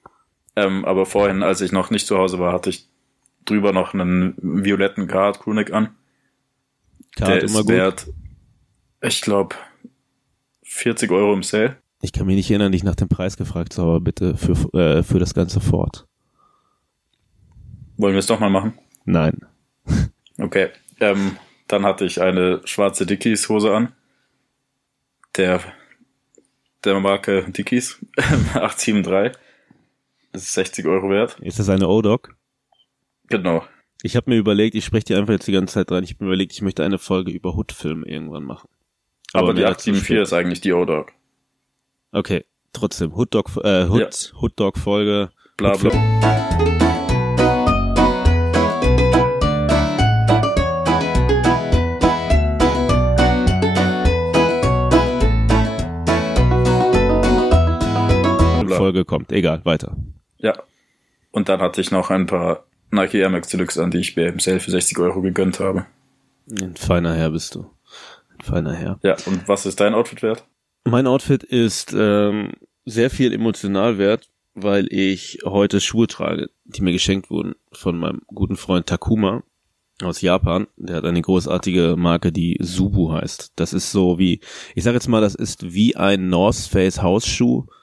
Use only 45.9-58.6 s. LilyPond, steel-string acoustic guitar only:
\new Staff \with { instrumentName = "Steel-string acoustic guitar" } { \time 4/4 \key b \dorian \tempo 4 = 207 << { r4 <e b cis' e'>8 <cis' e'>8 r4 <e b cis' e'>8 <cis' e'>8 | r4 <fis b dis' fis'>4 r4 <fis b dis' fis'>4 | r4 <e gis b e'>8 <b e'>8 r2 | r4 <fis a d' e'>4 r2 |
r4 <e gis b e'>4 r4 <e gis b e'>4 | r4 <e gis b e'>4 r4 <e gis b e'>8 <b e'>8 | r4 <fis b d' fis'>4 r4 <fis b d' fis'>4 | r4 <e gis b e'>8 <b e'>8 r4 <e gis b e'>8 <b e'>8 |
r4 <e a cis' e'>8 <cis' e'>8 r4 <e a cis' e'>4 | r4 <fis b dis' fis'>8 <dis' fis'>8 r4 <fis b dis' fis'>8 <dis' fis'>8 | r4 <e gis b e'>4 r4 <e gis b e'>4 | } \\ { a,2 e,2 | b,2 fis,2 | e,2 b,4 cis4 | d2 gis,4 fis,4 |
e,2 b,2 | e,2 b,2 | b,2 fis,2 | e,2 b,2 |
a,2 e,2 | b,2 fis,2 | e,2 b,2 | } >> }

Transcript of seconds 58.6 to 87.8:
Hood-Film-Folge kommt. Egal, weiter. Ja. Und dann hatte ich noch ein paar Nike Air Max Deluxe an, die ich mir im Sale für 60 Euro gegönnt habe. Ein feiner Herr bist du. Ein feiner Herr. Ja, und was ist dein Outfit wert? Mein Outfit ist ähm, sehr viel emotional wert, weil ich heute Schuhe trage, die mir geschenkt wurden von meinem guten Freund Takuma aus Japan. Der hat eine großartige Marke, die Subu heißt. Das ist so wie, ich sag jetzt mal, das ist wie ein North Face Hausschuh,